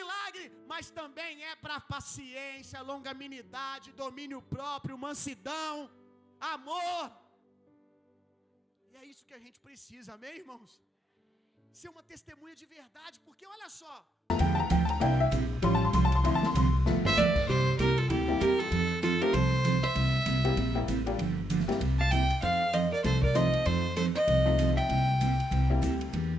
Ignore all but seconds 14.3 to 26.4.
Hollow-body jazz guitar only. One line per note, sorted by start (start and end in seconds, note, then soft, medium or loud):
17.06 17.18 C5 medium
17.18 17.48 B4 medium
17.50 17.77 G4 medium
17.80 17.99 G4 medium
17.99 18.10 F4 medium
18.10 18.42 E4 medium
18.42 18.60 G4 medium
18.60 19.02 F4 medium
19.04 19.22 F4 medium
19.22 19.34 G4 medium
19.34 19.84 A4 medium
19.84 20.76 C5 medium
22.01 22.12 F5 medium
22.12 22.43 E5 medium
22.43 22.71 C5 medium
22.74 22.92 C5 medium
22.92 23.03 A#4 medium
23.05 23.22 A4 medium
23.24 23.36 A#4 medium
23.36 23.66 C5 medium
23.66 23.96 A4 medium
23.97 24.02 A4 medium
24.15 24.73 C5 medium
24.77 25.66 E5 medium